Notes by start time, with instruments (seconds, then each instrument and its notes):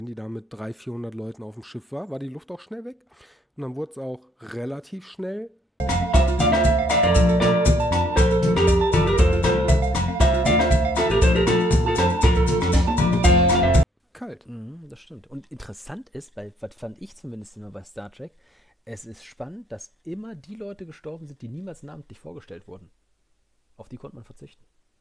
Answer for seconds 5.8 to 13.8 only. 5.87 fingered electric bass F1, nylon-string guitar E3 A3 C4, clean electric guitar F5, cross-stick, closed hi-hat, low agogo, maracas
6.01 nylon-string guitar A3 C4, clean electric guitar F5
6.13 fingered electric bass C2, clean electric guitar F4 C5 E5, kick, cross-stick, muted conga, low agogo, maracas
6.28 clean electric guitar F4, maracas
6.37 fingered electric bass D2, nylon-string guitar E3 A3 C4, clean electric guitar F4 D5 F5, closed hi-hat, high conga, maracas
6.50 nylon-string guitar A3 C4, clean electric guitar C5 E5, cross-stick, low agogo, maracas
6.54 clean electric guitar F4
6.64 clean electric guitar E5, kick, high conga, maracas
6.79 clean electric guitar F5
6.88 nylon-string guitar E3 A3 C4, clean electric guitar D5 E5 F5, cross-stick, closed hi-hat, muted conga, low agogo, maracas
7.03 fingered electric bass F2, clean electric guitar A4 A#4 D5, maracas
7.15 fingered electric bass A#1, nylon-string guitar F3 A3 D4, clean electric guitar A4, kick, muted conga, maracas
7.29 clean electric guitar A4, maracas
7.40 fingered electric bass A#2, nylon-string guitar F3 A3 D4, clean electric guitar A4 A#4 D5, cross-stick, closed hi-hat, muted conga, low agogo
7.54 clean electric guitar A4
7.66 fingered electric bass A#2, clean electric guitar D5, kick, high conga, maracas
7.80 clean electric guitar A5, maracas
7.91 fingered electric bass F2, nylon-string guitar F3 D4, clean electric guitar A5, muted nylon-string guitar stroke, cross-stick, closed hi-hat, low agogo
8.04 nylon-string guitar A3 D4, clean electric guitar A5
8.16 fingered electric bass A#1, clean electric guitar A4 C5, kick, cross-stick, muted conga, low agogo, maracas
8.31 clean electric guitar A4, maracas
8.42 nylon-string guitar F3 A3 D4, clean electric guitar A4, closed hi-hat, high conga
8.56 fingered electric bass F2, nylon-string guitar A3, clean electric guitar G4 A4 A#4, cross-stick, low agogo, maracas
8.67 clean electric guitar D5, kick, maracas
8.81 clean electric guitar A5
8.92 fingered electric bass F#1, nylon-string guitar F3 A3, clean electric guitar F4 A4 D5, muted nylon-string guitar stroke, closed hi-hat, muted conga, high conga, low conga, low agogo, maracas
9.07 clean electric guitar G4 A#4, maracas
9.16 fingered electric bass F1, nylon-string guitar E3 A3 C4, clean electric guitar F4 A4, kick, muted conga, maracas
9.20 clean electric guitar C5
9.32 clean electric guitar F4, maracas
9.42 fingered electric bass C2, nylon-string guitar E3 A3 C4, clean electric guitar F4 A4 C5, cross-stick, closed hi-hat, muted conga, low agogo, maracas
9.58 clean electric guitar F4
9.68 fingered electric bass C2, clean electric guitar E5, kick, high conga, maracas
9.82 clean electric guitar F5, maracas
9.93 fingered electric bass F1, nylon-string guitar E3 A3 C4, cross-stick, closed hi-hat, low agogo, maracas
10.08 nylon-string guitar A3 C4, clean electric guitar F5
10.20 fingered electric bass C2, clean electric guitar F4 C5 E5, kick, cross-stick, muted conga, low agogo, maracas
10.33 clean electric guitar F4, maracas
10.45 fingered electric bass D2, nylon-string guitar E3 A3 C4, clean electric guitar F4 D5 F5, closed hi-hat, high conga, maracas
10.58 nylon-string guitar A3 C4, clean electric guitar F4 C5 E5, cross-stick, low agogo, maracas
10.70 clean electric guitar E5, kick, high conga, maracas
10.85 clean electric guitar F5
10.94 nylon-string guitar E3 A3 C4, clean electric guitar F4 A4 E5, cross-stick, closed hi-hat, muted conga, low agogo, maracas
11.10 fingered electric bass A1, clean electric guitar G4 A4 A#4, maracas
11.21 fingered electric bass A#1, nylon-string guitar F3 A3 D4, clean electric guitar A4 C5, muted clean electric guitar stroke, kick, muted conga, maracas
11.35 clean electric guitar G4 A4 A#4, maracas
11.46 fingered electric bass A#2, nylon-string guitar F3 A3 D4, clean electric guitar F4 A4, cross-stick, closed hi-hat, muted conga, low agogo, maracas
11.60 clean electric guitar A4, maracas
11.71 fingered electric bass A#2, kick, high conga, maracas
11.86 clean electric guitar F4 A4 A5
11.95 fingered electric bass F2, nylon-string guitar F3 A3 D4, clean electric guitar A4 C5 A5, cross-stick, closed hi-hat, low agogo, maracas
12.09 nylon-string guitar A3 D4, clean electric guitar A5, maracas
12.21 fingered electric bass A#1, clean electric guitar F4 A4 A#4, kick, cross-stick, muted conga, low conga, low agogo, maracas
12.35 clean electric guitar A4, kick, maracas
12.47 nylon-string guitar F3 A3 D4, clean electric guitar A4, closed hi-hat, high conga, maracas
12.61 fingered electric bass F2, nylon-string guitar A3 D4, clean electric guitar A4, cross-stick, low agogo, maracas
12.72 clean electric guitar D5, kick, snare, maracas
12.87 clean electric guitar A5, high tom
12.98 fingered electric bass A#1, nylon-string guitar F3 A3 D4, clean electric guitar D5, mid tom, muted conga, high conga, low conga, low agogo, maracas
13.12 clean electric guitar D5, floor tom, maracas
13.24 fingered electric bass F1, nylon-string guitar F3 A3 C4, tonewheel organ C4 F4 A5, clean electric guitar F4 C5 F5, kick, crash, muted conga, maracas
13.37 clean electric guitar C5
13.48 nylon-string guitar F3 A3, clean electric guitar F4, cross-stick, closed hi-hat, low agogo, maracas
13.52 nylon-string guitar C4, clean electric guitar F5
13.63 fingered electric bass F1, nylon-string guitar A3 C4, clean electric guitar C5 E5
13.74 kick, high conga, maracas